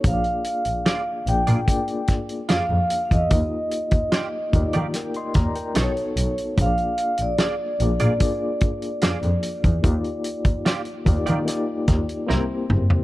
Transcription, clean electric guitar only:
X:1
M:4/4
L:1/16
Q:1/4=74
K:Eb
V:1 name="Clean electric guitar"
z4 [FAd] z2 [FAd] z4 [FAd] z3 | z4 [FGd] z2 [FGd] z4 [^D=A^c] z3 | z4 [FAd] z2 [FAd] z4 [FAd] z3 | z4 [FGd] z2 [FGd] z4 [C=EB] z3 |]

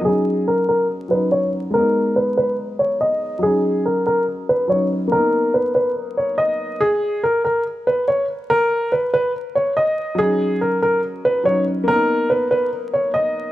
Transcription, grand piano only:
X:1
M:4/4
L:1/8
Q:1/4=142
K:Ebm
V:1 name="Grand piano"
[G,DE]4- [G,DE] [G,DE]3 | [A,CE]8 | [G,DE]6 [G,DE]2 | [^A,=B,^D]8 |
z8 | z8 | [G,DE]6 [G,DE]2 | [^A,=B,^D]8 |]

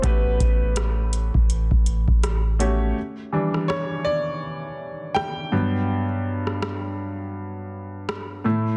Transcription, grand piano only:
X:1
M:4/4
L:1/8
Q:"Swing 16ths" 1/4=82
K:Glyd
V:1 name="Grand piano"
[A,CFGB]6- [A,CFGB] [A,CFGc] | z2 c d3 g2- | g6- g z |]
V:2 name="Grand piano" clef=bass
z8 | z [E,G,D]3 z3 [G,,F,B,] | z6 z [A,,A,E] |]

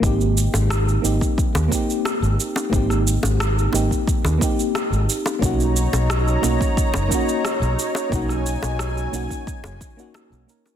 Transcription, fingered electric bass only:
X:1
M:4/4
L:1/16
Q:1/4=89
K:Ab
V:1 name="Fingered electric bass" clef=bass
A,,,2 z A,,,2 z A,,, z2 E,, z3 A,,, z2 | A,,,2 z A,,,2 z A,,, z2 E,, z3 A,,, z2 | =B,,,2 z B,,,2 z B,,, z2 ^F,,, z3 B,,, z2 | =B,,,2 z B,,,2 z B,,, z2 ^F,,, z3 B,,, z2 |]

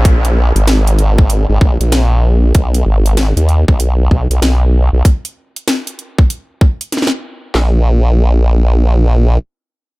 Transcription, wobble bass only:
X:1
M:4/4
L:1/16
Q:"Swing 16ths" 1/4=96
K:Cblyd
V:1 name="Wobble bass" clef=bass
B,,,3 A,,,6 A,,, B,,, B,,,4- B,,, | =B,,,2 ^G,,,3 ^D,,2 B,,,3 B,,, B,,, B,,,3 B,,, | z16 | B,,,12 z4 |]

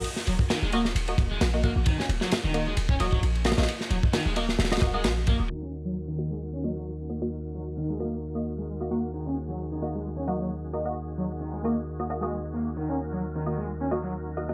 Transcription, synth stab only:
X:1
M:4/4
L:1/16
Q:"Swing 16ths" 1/4=132
K:Ebm
V:1 name="Synth stab"
z6 [B,Ge] z2 [B,Ge] z3 [B,Ge] [B,Gg]2 | z6 [B,Ge] z3 [B,Ge]2 z2 [B,Ge] [B,Ge] | z6 [B,Ge] z2 [B,Ge] [B,Ge] [B,Ge]4- [B,Ge] | z6 [B,Ge] z3 [B,Ge]2 z2 [B,Ge] [B,Ge] |
z6 [B,Ge] z2 [B,Ge] z3 [B,Ge] [B,Gg]2 | z6 [B,Ge] z3 [B,Ge]2 z2 [B,Ge] [B,Ge] | z6 [B,Ge] z2 [B,Ge] [B,Ge] [B,Ge]4- [B,Ge]- | [B,Ge]6 [B,Ge] z3 [B,Ge]2 z2 [B,Ge] [B,Ge] |]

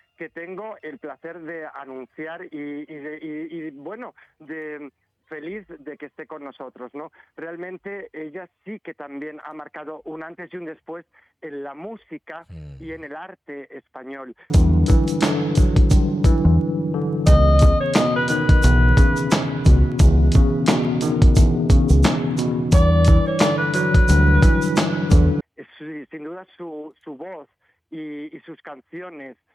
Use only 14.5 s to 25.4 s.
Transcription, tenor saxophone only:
X:1
M:4/4
L:1/16
Q:"Swing 16ths" 1/4=88
K:C#m
V:1 name="Tenor saxophone"
z16 | d3 c d B B6- B z3 | z16 | =d3 c d B B6- B z3 |]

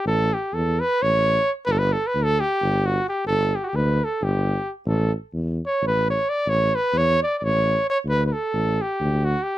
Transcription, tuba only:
X:1
M:7/8
L:1/8
Q:1/4=131
K:Amix
V:1 name="Tuba" clef=bass
A,,,2 E,,2 A,,,3 | G,,,2 D,,2 G,,,3 | G,,,2 D,,2 G,,,3 | A,,,2 E,,2 A,,,3 |
A,,,2 E,,2 A,,,3 | D,,2 A,,,2 D,,3 |]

